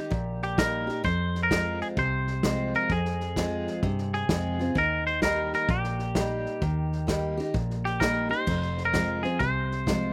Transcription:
Already playing: D#4 G4
0.10 A#1 A#2, kick, snare
0.42 G4, snare
0.58 G3 A#3 D#4 G4 A#4, kick, snare, hi-hat pedal
0.87 D#4 G4, snare
1.04 F2 C5, kick, snare
1.35 snare
1.43 A#4
1.51 F3 G#3 C4 F4, kick, snare, hi-hat pedal
1.81 G#4, snare
1.97 C2 C3 C5, kick, snare
2.27 snare
2.43 F3 G#3 C4 F4, kick, snare, hi-hat pedal
2.73 A#4, snare
2.89 F2 G#4, kick, snare
3.05 snare
3.20 snare
3.36 F3 G#3 C4 F4, kick, snare, hi-hat pedal
3.67 snare
3.83 G2 C3, kick, snare
3.98 snare
4.13 G#4, snare
4.29 F2 F3 G#3 C4 F4, kick, snare, hi-hat pedal
4.59 C4 F4, snare
4.75 D#2 D#3 A#4, kick, snare
5.06 C5, snare
5.22 G3 A#3 D#4 G4 A#4, kick, snare, hi-hat pedal
5.53 A#4, snare
5.69 A#1 A#2 G4, kick, snare
5.84 snare
5.99 snare
6.15 G3 A#3 D#4 G4, kick, snare, hi-hat pedal
6.46 snare
6.62 D#2 D#3, kick, snare
6.92 snare
7.07 G3 A#3 D#4 G4, kick, snare, hi-hat pedal
7.37 D#4 G4, snare
7.54 A#1 A#2, kick, snare
7.70 snare
7.85 G4, snare
8.00 G3 A#3 D#4 G4 A#4, kick, snare, hi-hat pedal
8.29 D#4 G4 C5, snare
8.47 F1 F2, kick, snare, crash
8.62 snare
8.77 snare
8.85 A#4
8.93 F3 G#3 C4 F4, kick, snare, hi-hat pedal
9.23 C4 F4 G#4, snare
9.39 C2 C3 C5, kick, snare
9.71 snare
9.86 F3 G#3 C4 F4, kick, snare, hi-hat pedal

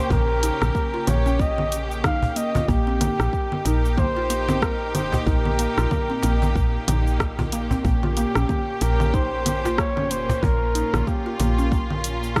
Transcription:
Already playing: C#3 A#3 C#4 G4 C5
0.10 A#1 A#4, kick, cajon bass, low conga, cabasa
0.43 D#4, closed hi-hat, cabasa
0.62 A#1, cross-stick, low conga, cabasa
0.75 A#3, kick, cabasa
0.94 F4
1.07 A#1 A#3 C#5, cajon slap, closed hi-hat, low conga, cabasa
1.26 C#4, cabasa
1.39 A#3 D#5, kick, cabasa
1.58 low conga
1.72 closed hi-hat, cabasa
1.91 cabasa
2.04 D#4 F5, kick, cross-stick, cajon slap, low conga, cabasa
2.23 cajon bass
2.36 A#3 D#5, closed hi-hat, cabasa
2.55 F4, cajon bass, low conga, cabasa
2.68 A#1 A#2 A#3 D#4 G4, kick, cajon bass, cabasa
2.87 C4
3.01 A#3, cajon slap, closed hi-hat, low conga, cabasa
3.20 A#1, cross-stick, cabasa
3.33 kick, cabasa
3.52 low conga
3.65 A#1 D#4 A#4, cajon slap, closed hi-hat, cabasa
3.85 cabasa
3.98 A#3 C5, kick, low conga, cabasa
4.16 F4
4.30 A#3, closed hi-hat, cabasa
4.48 C4, cajon slap, low conga, cabasa
4.62 A#3 A#4, kick, cross-stick, cabasa
4.95 F1 C5, closed hi-hat, low conga, cabasa
5.12 cajon bass, cajon slap, cabasa
5.21 C5
5.27 A#1 D#4 A#4, kick, cajon bass, cabasa
5.45 low conga
5.58 A#3, cajon slap, closed hi-hat, cabasa
5.78 A#1 F4, cross-stick, cabasa
5.91 A#3, kick, low conga, cabasa
6.10 C4
6.22 A#1 A#3, cajon slap, closed hi-hat, cabasa
6.42 low conga, cabasa
6.56 A#1, kick, cabasa
6.88 A#1 D#4, closed hi-hat, low conga, cabasa
7.07 cabasa
7.20 A#3, kick, cross-stick, cajon slap, cabasa
7.39 F4, cajon bass, low conga
7.52 A#3, closed hi-hat, cabasa
7.71 C4, cajon bass, cabasa
7.85 A#1 A#3 C#4 G4, cajon bass, kick, cabasa
8.03 F4, low conga
8.17 A#3, cajon slap, closed hi-hat, cabasa
8.35 A#1 C#4, cross-stick, cabasa
8.49 A#3, kick, low conga, cabasa
8.81 A#1 A#4, cajon slap, closed hi-hat, cabasa
9.00 low conga, cabasa
9.14 D#4 C5, kick, cabasa
9.46 A#3, closed hi-hat, low conga, cabasa
9.65 F4, cajon slap, cabasa
9.78 A#3 C#5, kick, cross-stick, cabasa
9.97 C#4, low conga
10.10 F1 A#3 C5, closed hi-hat, cabasa
10.29 cajon bass, cajon slap, cabasa
10.43 A#1 F4 A#4, kick, cajon bass, low conga, cabasa
10.75 D#4, closed hi-hat, cabasa
10.94 A#1, cross-stick, low conga, cabasa
11.07 A#3 G4, kick, cabasa
11.26 F4
11.39 A#1 A#3, cajon slap, closed hi-hat, low conga, cabasa
11.58 C#4, cabasa
11.72 A#3, kick, cabasa
11.90 low conga
12.04 closed hi-hat, cabasa
12.23 cabasa
12.36 D#4, kick, cross-stick, cajon slap, low conga, cabasa

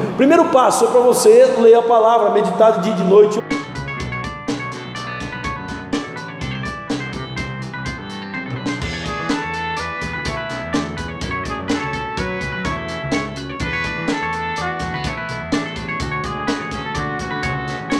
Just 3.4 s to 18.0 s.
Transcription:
Already playing: G#1 B3 C#4 E4
3.50 D3 C#5, snare, closed hi-hat
3.63 B1 A4
3.73 C#2 C#3 B4, kick, closed hi-hat
3.88 C#5
3.96 B2 D4, kick, closed hi-hat
4.00 B1 A4
4.12 C#5
4.22 D3 D5, kick, closed hi-hat
4.47 B1 A3 B4, snare, closed hi-hat
4.60 C#5
4.71 B2 D3 A4, snare, closed hi-hat
4.84 B1
4.95 A3 D5, closed hi-hat
5.07 B3
5.20 D3, kick, snare, closed hi-hat
5.32 B1 B4
5.43 A3 C#5, kick, closed hi-hat
5.56 F#2 B4
5.68 B3, kick, snare, closed hi-hat
5.92 B2 E4 D5, snare, closed hi-hat
6.04 A1 A4
6.15 A1 D3 B4, closed hi-hat
6.28 C#5
6.39 C2 C3 D4 A4, kick, closed hi-hat
6.51 E4 C5
6.63 E3 D5, kick, closed hi-hat
6.88 C2 B3 B4, snare, closed hi-hat
7.00 C5
7.12 C3 E3 A4, kick, closed hi-hat
7.27 C2
7.36 C4 C5, kick, snare, closed hi-hat
7.61 E3, closed hi-hat
7.74 C2 B4
7.85 B3 C5, kick, closed hi-hat
7.98 G2 A4
8.10 A3, closed hi-hat
8.22 C4
8.34 C3 C5, high tom
8.46 B1 A4
8.50 mid tom
8.56 B1 D3 B4
8.66 C5, snare
8.80 E2 D4 A4, kick, crash
8.93 C#5
9.04 A3 G#4 D5, kick, closed hi-hat
9.19 E3
9.29 D4 A4 B4, snare, closed hi-hat
9.42 E2 C#5
9.54 B3 A4, closed hi-hat
9.77 E2 E3 B4 D5, closed hi-hat
10.01 E2 B3, kick, closed hi-hat
10.13 D2 B4
10.25 A3 E4 C#5, kick, closed hi-hat
10.37 B4
10.50 B1 B3, snare, closed hi-hat
10.63 E2
10.73 D2 E2 D5, snare, closed hi-hat
10.84 A4
10.97 E2 B4, kick, closed hi-hat
11.08 C#5
11.20 F#2 A4, kick, closed hi-hat
11.24 E4
11.31 C#5
11.44 D5, kick, closed hi-hat
11.48 A3 G#4
11.59 F#2
11.68 D4 B4, snare, closed hi-hat
11.75 A4
11.80 C#2 E4 C#5
11.93 C#4 A4, kick, closed hi-hat
12.17 F#3 B4 C#5, kick, closed hi-hat
12.41 C#2 C#4, kick, closed hi-hat
12.52 F#3 B4
12.65 E2 A3 E4 C#5, kick, snare, closed hi-hat
12.77 A4
12.88 C#4, closed hi-hat
13.03 C#2
13.12 G#2 C#5, snare, closed hi-hat
13.25 A4
13.36 F#2 B4, closed hi-hat
13.50 C#5
13.60 E2 D4 A4 B4, kick, closed hi-hat
13.73 C#5
13.84 A3 D5, kick, closed hi-hat
13.98 E3
14.08 D4 B4, snare, closed hi-hat
14.12 A4
14.21 E2 C#5
14.33 B3 A4, closed hi-hat
14.56 E2 E3 D5, closed hi-hat
14.62 F#4
14.79 E2 A3, kick, snare, closed hi-hat
14.93 D2 B3 B4
15.04 A3 C#5, kick, closed hi-hat
15.09 E4
15.17 B4
15.29 B1 B3, closed hi-hat
15.42 E2
15.52 A1 E2 D4 D5, snare, closed hi-hat
15.66 A4
15.76 A3 B4, kick, closed hi-hat
15.89 C#5
16.00 D2 F#4 A4, kick, closed hi-hat
16.11 C#5
16.24 G#3 G#4 D5, kick, closed hi-hat
16.36 D2
16.47 F#4 B4, snare, closed hi-hat
16.59 A1 C#5
16.71 C#4 A4, kick, snare, closed hi-hat
16.85 A4
16.95 D3 F#4 D5, kick, closed hi-hat
17.19 A1 C#4 F#4, kick, closed hi-hat
17.31 D3 B4
17.43 C#2 G#3 C#5, kick, closed hi-hat
17.53 A4
17.68 C#4, snare, closed hi-hat
17.79 A1
17.90 D2 C#4 C#5, snare, closed hi-hat

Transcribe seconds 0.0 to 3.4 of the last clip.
Primeiro passo é para você ler a palavra, meditar de dia e de noite e